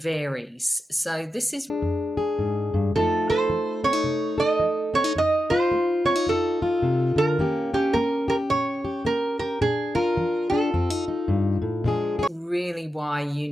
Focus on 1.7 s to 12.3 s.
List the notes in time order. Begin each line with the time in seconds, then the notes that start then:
Already playing: G#3 D4 G#4
1.82 F2
2.17 G#4
2.39 G#2
2.74 G2
2.95 F2 F3 A3 D#4 A4
3.30 A4 C5
3.50 F3
3.84 C4 C#5
3.93 D#4
4.04 C3
4.38 A4 D#5
4.59 F3
4.94 C4 C#5
5.04 D#4
5.16 F2 D#5
5.50 F4 C5
5.71 A3
6.05 C4 C#5
6.16 D#4
6.27 F2 A4
6.62 F4
6.82 C3
7.16 D3 A#4
7.39 D#3 A#3 C#4 G4
7.74 C#4 G4
7.93 A#3 A#4
8.28 G4 A#4
8.50 A#2 C#5
8.85 G4
9.05 A#3 A#4
9.39 G4 A#4
9.61 A#2 D4 G#4
9.95 F4 A#4
10.17 F3
10.50 D4 A4
10.74 F2 C4
10.90 D#4
11.08 D#4
11.28 G2
11.62 A2
11.84 A#2 F3 G#3 D4 G#4
12.19 G#4 C#5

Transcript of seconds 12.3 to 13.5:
really why you